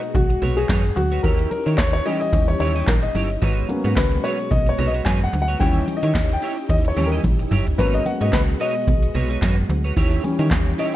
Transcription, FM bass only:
0.15 B1
0.42 B1
0.69 F#2
0.97 D2
1.24 D#2
1.67 D#3
1.78 D#2
2.33 D#2
2.60 D#2
2.88 A#1
3.15 G1
3.42 G#1
3.85 G#2
3.97 C#2
4.51 B1
4.78 B1
5.06 F#2
5.33 D2
5.61 D#2
6.03 D#3
6.15 D#2
6.69 D#2
6.97 D#2
7.24 A#1
7.51 G1
7.79 G#1
8.21 G#2
8.33 C#2
8.87 B1
9.15 B1
9.42 F#2
9.69 D2
9.97 D#2
10.39 D#3
10.51 D#2

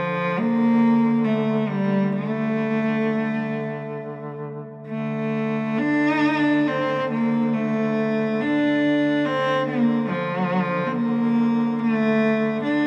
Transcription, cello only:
Already playing: F3
0.38 A#3
1.24 A3
1.68 G3
2.13 A3
4.87 A3
5.78 D4
6.67 C4
7.10 A#3
7.53 A3
8.41 D4
9.25 C4
9.67 A#3
10.09 F3
10.87 C4
10.93 A#3
11.79 A3
12.63 D4

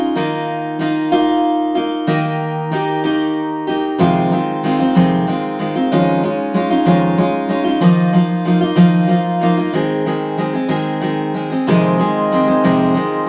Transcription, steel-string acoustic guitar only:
Already playing: G#3 C#4 D#4 F4
0.16 D#3 A#3 D#4 F4
0.79 D#3 A#3 D#4 F4
1.12 D#3 A#3 D#4 F4
1.75 A#3 D#4 F4
2.07 D#3 A#3 D#4 G4
2.71 D#3 A#3 D#4 G4
3.04 D#3 A#3 D#4 G4
3.67 A#3 D#4 G4
3.98 F2 C3 D#3 G#3 C4 F4
4.31 D#3 G#3 C4 F4
4.63 D#3 G#3 C4 F4
4.79 D#3 G#3 C4 F4
4.95 F2 C3 D#3 G#3 C4 F4
5.27 D#3 G#3 C4 F4
5.59 D#3 G#3 C4 F4
5.75 D#3 G#3 C4 F4
5.92 F2 D#3 G#3 C#4 D#4 F4
6.23 G#3 C#4 D#4 F4
6.54 G#3 C#4 D#4 F4
6.70 G#3 C#4 D#4 F4
6.86 F2 D#3 G#3 C#4 D#4 F4
7.18 G#3 C#4 D#4 F4
7.49 G#3 C#4 D#4 F4
7.64 G#3 C#4 D#4 F4
7.81 D#3 F3 A#3 D#4 F4
8.13 F3 A#3 D#4 F4
8.45 F3 A#3 D#4 F4
8.61 A#3 D#4 F4
8.76 D#3 F3 A#3 D#4 F4
9.08 F3 A#3 D#4 F4
9.41 F3 A#3 D#4 F4
9.58 A#3 D#4 F4
9.73 D#3 G#3 C4 G#4
10.06 D#3 G#3 C4 G#4
10.38 D#3 G#3 C4 G#4
10.53 G#3 C4 G#4
10.68 D#3 G#3 C4 G#4
11.01 D#3 G#3 C4 G#4
11.34 D#3 G#3 C4 G#4
11.50 G#3 C4 G#4
11.67 F2 C3 D#3 G#3 C4 G#4
11.98 D#3 G#3 C4 G#4
12.32 D#3 G#3 C4 G#4
12.48 D#3 G#3 C4 G#4
12.64 F2 C3 D#3 G#3 C4 G#4
12.94 D#3 G#3 C4 G#4

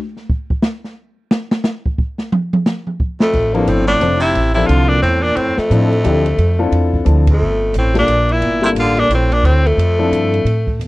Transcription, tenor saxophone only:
3.23 A3
3.55 A#3
3.68 C4
3.88 D4
4.22 E4
4.55 E4
4.67 F4
4.89 D4
5.02 C4
5.23 D4
5.37 C4
5.59 A3
7.33 A3
7.79 C4
7.99 D4
8.32 E4
8.65 E4
8.80 F4
8.99 D4
9.14 C4
9.33 D4
9.45 C4
9.66 A3

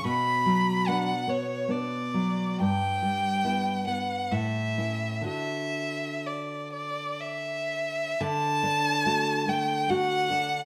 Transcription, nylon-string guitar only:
0.05 B2
0.46 F#3
0.88 B3 D4
1.27 B3
1.68 B3 D4
2.14 F#3
2.60 G2
3.02 G3
3.44 B3 E4
3.87 B3
4.32 A2
4.78 C#4 E4
5.21 D3 D4 F#4
8.21 D3
8.63 D4
9.06 A3 F#4
9.48 A3
9.90 A3 F#4
10.30 D4

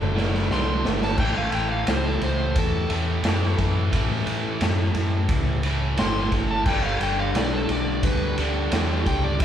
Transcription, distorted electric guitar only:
Already playing: D2 A2 D3
0.15 D2 A2 D3
0.50 D2 A2 D3
1.19 A2 E3 A3
2.90 A2 E3 A3
3.23 A2 E3
3.27 A3
3.92 A2 E3 A3
5.64 E3 A3
5.68 A2
5.97 A2 E3 A3
6.66 G2 D3 G3
8.38 G2 D3 G3
8.72 G2 D3
8.76 G3
9.41 D2

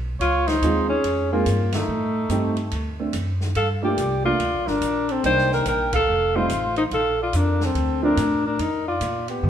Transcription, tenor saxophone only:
0.21 F4
0.48 D#4
0.89 C#4
1.32 A#3
1.75 A3
3.57 A4
3.84 G4
4.25 F4
4.69 D4
5.11 C4
5.26 C5
5.54 A#4
5.68 A#4
5.95 A4
6.36 F4
6.77 D#4
6.94 A4
7.23 F4
7.36 D4
7.65 C4
8.05 D4
8.47 D4
8.60 D#4
8.88 F4
9.30 B3

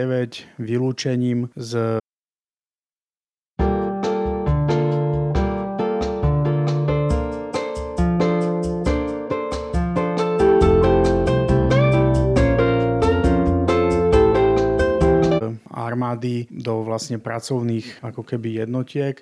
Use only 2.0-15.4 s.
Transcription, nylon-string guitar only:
3.59 G3 A#3 F4 A4
4.03 A#3 F4 A4
4.46 D3
4.68 A#3 F4 A4
5.35 G3 A#3 F4 A4
5.79 A#3 F4 A4
6.23 D3
6.45 A#3 F4 A4
6.88 D4 A4 C5
7.10 A#3
7.54 D4 A4 C5
7.98 F3
8.20 D4 A4 C5
8.86 A#3 D4 A4 C5
9.30 D4 A4 C5
9.74 F3
9.96 D4 A4 C5
10.39 A3 E4 G4
10.61 F3
10.83 A3 E4 G4
11.49 C3 A3 E4 G4
11.93 A3 E4 G4
12.36 A#3 C#4 F4 C5
12.58 C#4 F4 C5
13.24 F3 C#4 F4 C5
13.68 C#4 F4 C5
14.12 A3 E4 G4 C5
14.34 E4 G4 C5
15.01 E3 E4 G4 C5

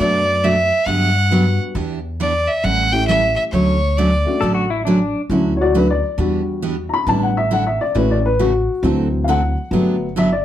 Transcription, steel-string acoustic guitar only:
0.00 B2 F#3 A3 D4 F#4
0.44 B2 F#3 A3 D4 F#4
0.87 D3 F#3 B3 D4 G4
1.31 D3 F#3 B3 D4 G4
1.75 E3 B3 D4 G4
2.20 E3 B3 D4 G4
2.63 E3 G3 C#4 E4 A4
3.09 E3 G3 C#4 E4 A4
3.53 D3 F#3 A3 C#4 F#4
3.98 D3 F#3 A3 C#4 F#4
4.42 D3 F#3 A3 C#4 F#4
4.87 D3 F#3 A3 C#4 F#4
5.31 D3 F#3 A3 C#4 F#4
5.75 D3 F#3 A3 C#4 F#4
6.18 E3 B3 D4 G4
6.62 E3 B3 D4 G4
7.07 D3 G3 D4 E4 A4
7.51 D3 G3 D4 E4 A4
7.95 C#3 E3 A3 C#4 F#4
8.39 C#3 E3 A3 C#4 F#4
8.83 D3 A3 C4 F#4 A4
9.28 D3 A3 C4 F#4 A4
9.73 D3 F#3 B3 D4 G4
10.16 D3 F#3 B3 D4 G4

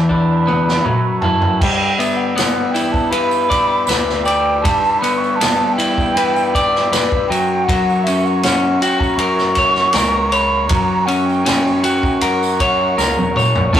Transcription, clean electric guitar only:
Already playing: E3
0.09 D4
0.47 B3
0.85 F#3
1.24 E4
1.62 G3
1.99 B3
2.36 B3
2.74 E4
3.12 B4
3.50 D5
3.88 B4
4.26 D5
4.64 G3
5.02 B3
5.41 B3
5.78 E4
6.17 B4
6.55 D5
6.92 B4
7.30 F#3
7.69 F#3
8.07 C#4
8.44 C#4
8.82 F#4
9.20 A#4
9.58 C#5
9.95 A#4
10.32 C#5
10.70 F#3
11.08 C#4
11.45 C#4
11.84 F#4
12.22 A#4
12.61 C#5
12.98 A#4
13.37 C#5
13.73 A3 C#4 E4 A4 C#5

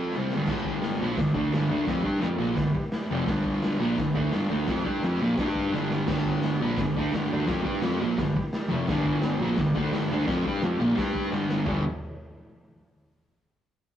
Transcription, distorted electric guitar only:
Already playing: F3 C4 F4
0.16 C3 G3 C4
0.35 G2 D3 G3
0.50 G2 D3 G3
1.01 A#2 F3 A#3
1.19 G2 D3
1.34 D3 A3 D4
1.52 G2 D3 G3
1.70 D3 A3 D4
1.87 F3 C4 F4
2.03 G3 D4 G4
2.20 F3 C4 F4
2.37 A#2 F3 A#3
2.55 G2 D3
2.74 muted distorted electric guitar stroke
3.11 F2 C3 F3
3.29 G2 D3 G3
3.79 A#2 F3 A#3
3.96 G2 D3
4.15 D3 A3 D4
4.32 G2 D3 G3
4.50 D3 A3 D4
4.68 F3 C4 F4
4.85 G3 D4 G4
5.03 F3 C4 F4
5.21 A#2 F3 A#3
5.39 G3 D4 G4
5.72 G2 D3 G3
6.07 G2 D3 G3
6.61 A#2 F3 A#3
6.80 G2 D3
6.96 D3 A3 D4
7.14 G2 D3 G3
7.30 D3 A3 D4
7.46 F3 C4 F4
7.62 G3 D4 G4
7.82 F3 C4 F4
8.00 A#2 F3 A#3
8.18 G2 D3
8.37 muted distorted electric guitar stroke
8.69 F2 C3 F3
8.88 G2 D3 G3
9.41 A#2 F3 A#3
9.57 G2 D3
9.75 D3 A3 D4
9.92 G2 D3 G3
10.11 D3 A3 D4
10.26 F3 C4 F4
10.46 G3 D4 G4
10.63 F3 C4 F4
10.79 A#2 F3 A#3
10.94 G3 D4 G4
11.30 G2 D3 G3
11.66 G2 D3 G3

